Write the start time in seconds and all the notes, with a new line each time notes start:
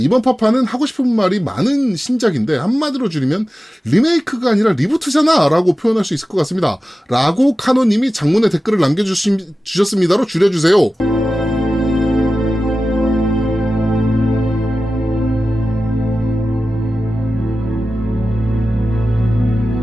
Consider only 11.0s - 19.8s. Already playing: A1 A2 C4 E4 A4 C5
15.76 F#3
16.69 B3
19.37 C#5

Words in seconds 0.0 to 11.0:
이번 파판은 하고 싶은 말이 많은 신작인데 한마디로 줄이면 리메이크가 아니라 reboot잖아 라고 표현할 수 있을 것 같습니다. 라고 카노님이 장문의 댓글을 남겨주셨습니다로 줄여주세요.